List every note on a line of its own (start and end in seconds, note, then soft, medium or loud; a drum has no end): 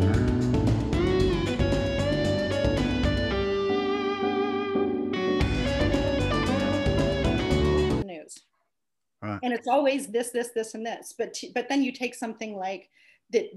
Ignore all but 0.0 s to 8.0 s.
0.00 0.14 F#2 medium
0.00 0.41 A3 medium
0.00 0.41 C#4 medium
0.00 0.41 D4 medium
0.00 0.41 E4 medium
0.00 0.41 A4 medium
0.00 ride medium
0.14 0.56 B2 medium
0.14 kick medium
0.14 hi-hat pedal medium
0.14 ride medium
0.28 kick medium
0.28 ride medium
0.41 hi-hat pedal medium
0.53 0.74 A1 medium
0.53 0.90 A3 medium
0.53 0.92 C#4 medium
0.53 0.91 D4 medium
0.53 0.91 E4 medium
0.53 0.93 A4 medium
0.53 kick medium
0.53 snare soft
0.53 ride soft
0.67 snare loud
0.67 hi-hat pedal medium
0.67 ride medium
0.80 ride soft
0.92 1.03 G1 medium
0.92 1.45 A3 medium
0.92 1.45 B3 medium
0.92 1.45 D4 medium
0.92 1.45 E4 medium
0.92 1.45 F#4 medium
0.92 1.37 F#4 medium
0.92 kick medium
0.92 hi-hat pedal medium
0.96 1.44 F#3 medium
1.07 snare soft
1.07 ride soft
1.19 1.39 G1 medium
1.19 hi-hat pedal medium
1.19 ride medium
1.33 ride soft
1.37 1.48 E4 medium
1.45 1.53 B3 medium
1.45 1.52 B4 medium
1.45 hi-hat pedal medium
1.58 1.80 G1 medium
1.58 1.99 D3 medium
1.58 1.99 A3 medium
1.58 1.99 B3 medium
1.58 1.97 C#4 medium
1.58 1.99 E4 medium
1.58 1.99 F#4 medium
1.58 1.99 C#5 medium
1.58 kick medium
1.58 ride medium
1.72 snare medium
1.72 hi-hat pedal medium
1.72 ride medium
1.85 muted fretless electric bass stroke soft
1.85 ride medium
1.98 2.18 G1 medium
1.98 2.48 D4 medium
1.98 2.51 D5 medium
1.98 hi-hat pedal medium
2.11 2.52 A3 medium
2.11 2.52 B3 medium
2.11 2.52 D4 medium
2.11 2.52 E4 medium
2.11 2.52 F#4 medium
2.11 ride medium
2.24 2.45 G2 medium
2.24 hi-hat pedal medium
2.24 ride medium
2.39 ride soft
2.51 2.76 C#4 medium
2.51 2.76 C#5 medium
2.51 hi-hat pedal medium
2.63 2.85 G1 medium
2.63 3.04 A3 medium
2.63 3.05 B3 medium
2.63 3.05 D4 medium
2.63 3.05 E4 medium
2.63 3.05 A4 medium
2.63 kick medium
2.63 ride medium
2.77 3.02 B3 medium
2.77 3.02 B4 medium
2.77 snare medium
2.77 hi-hat pedal medium
2.77 ride medium
2.91 ride soft
3.03 3.14 G1 medium
3.03 3.28 D4 medium
3.03 3.31 D5 medium
3.03 kick medium
3.03 hi-hat pedal medium
3.16 3.29 A3 medium
3.16 3.29 B3 medium
3.16 3.30 D4 medium
3.16 3.30 E4 soft
3.16 3.30 A4 medium
3.16 ride medium
3.31 4.84 G3 medium
3.31 4.84 G4 medium
3.69 4.10 G2 medium
3.69 4.10 A3 medium
3.69 4.10 B3 medium
3.69 4.10 C#4 medium
3.69 4.10 D4 medium
3.69 4.10 F#5 medium
4.22 4.63 G2 medium
4.22 4.63 A3 medium
4.22 4.63 B3 medium
4.22 4.63 C#4 medium
4.22 4.63 D4 medium
4.22 4.63 F#5 medium
4.75 5.15 G2 medium
4.75 5.15 A3 medium
4.75 5.16 B3 medium
4.75 5.16 C#4 medium
4.75 5.16 D4 medium
4.75 5.16 F#4 medium
5.13 5.40 F#3 medium
5.13 5.41 F#4 medium
5.27 5.40 G2 medium
5.27 5.40 A3 medium
5.27 5.40 B3 medium
5.27 5.40 C#4 medium
5.27 5.41 D4 medium
5.27 5.41 F#4 medium
5.40 5.61 G1 medium
5.40 5.66 B3 medium
5.40 5.56 C#4 medium
5.40 5.66 B4 medium
5.40 kick loud
5.40 crash medium
5.54 snare soft
5.54 ride soft
5.66 5.80 C#4 medium
5.66 5.79 C#5 medium
5.66 hi-hat pedal medium
5.80 6.01 G1 medium
5.80 6.21 A3 medium
5.80 5.96 B3 medium
5.80 6.21 B3 medium
5.80 6.21 D4 soft
5.80 5.86 D4 medium
5.80 6.21 E4 medium
5.80 6.21 F#4 medium
5.80 5.85 D5 medium
5.80 kick medium
5.80 ride soft
5.92 6.20 C#4 medium
5.92 6.19 C#5 medium
5.92 snare medium
5.92 hi-hat pedal medium
5.92 ride medium
6.06 6.23 D4 medium
6.06 muted fretless electric bass stroke soft
6.06 ride soft
6.19 6.40 G1 medium
6.19 6.35 B3 medium
6.19 6.31 B4 medium
6.19 hi-hat pedal medium
6.31 6.73 A3 medium
6.31 6.49 B3 medium
6.31 6.73 B3 medium
6.31 6.74 D4 medium
6.31 6.74 E4 medium
6.31 6.74 A4 medium
6.31 6.44 D5 medium
6.31 ride medium
6.35 6.47 D4 medium
6.44 6.66 G2 medium
6.44 7.22 C#4 medium
6.44 7.24 C#5 medium
6.44 hi-hat pedal medium
6.44 ride medium
6.60 ride medium
6.72 6.88 D4 medium
6.72 hi-hat pedal medium
6.86 7.06 G1 medium
6.86 7.25 D3 medium
6.86 7.23 A3 medium
6.86 7.24 B3 medium
6.86 7.24 E4 medium
6.86 7.25 G4 medium
6.86 kick medium
6.86 snare soft
6.86 ride medium
6.98 7.14 E4 medium
6.98 snare loud
6.98 hi-hat pedal medium
6.98 ride medium
7.12 ride medium
7.24 7.35 B1 medium
7.24 7.77 A3 medium
7.24 7.39 B3 medium
7.24 7.77 C#4 medium
7.24 7.77 D4 medium
7.24 7.41 E4 medium
7.24 7.77 E4 medium
7.24 7.78 F#4 medium
7.24 7.38 B4 medium
7.24 kick loud
7.24 hi-hat pedal medium
7.38 7.89 F#3 medium
7.38 7.88 F#4 medium
7.38 snare soft
7.38 ride medium
7.50 7.82 D2 medium
7.50 7.67 C#4 medium
7.50 hi-hat pedal medium
7.50 ride medium
7.65 ride medium
7.77 hi-hat pedal medium
7.90 8.02 B1 medium
7.90 8.02 A3 medium
7.90 8.02 B3 medium
7.90 8.02 C#4 medium
7.90 8.02 D4 medium
7.90 8.02 E4 medium
7.90 8.02 A4 medium
7.90 ride medium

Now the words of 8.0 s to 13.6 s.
news Right. and it's always this this this and this but but then you take something like that,